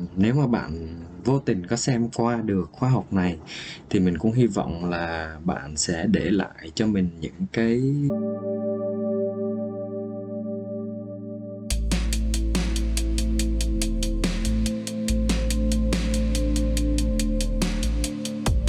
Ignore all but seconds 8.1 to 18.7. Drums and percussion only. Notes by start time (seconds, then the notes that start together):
11.70 closed hi-hat
11.92 snare, closed hi-hat
12.13 closed hi-hat
12.34 closed hi-hat
12.55 snare, closed hi-hat
12.76 closed hi-hat
12.97 closed hi-hat
13.18 closed hi-hat
13.39 closed hi-hat
13.61 closed hi-hat
13.82 closed hi-hat
14.03 closed hi-hat
14.24 snare, closed hi-hat
14.45 closed hi-hat
14.66 closed hi-hat
14.87 closed hi-hat
15.08 closed hi-hat
15.29 snare, closed hi-hat
15.50 closed hi-hat
15.72 closed hi-hat
15.93 snare, closed hi-hat
16.14 closed hi-hat
16.35 closed hi-hat
16.56 closed hi-hat
16.77 closed hi-hat
16.98 closed hi-hat
17.19 closed hi-hat
17.41 closed hi-hat
17.62 snare, closed hi-hat
17.83 closed hi-hat
18.04 closed hi-hat
18.25 closed hi-hat
18.46 kick, closed hi-hat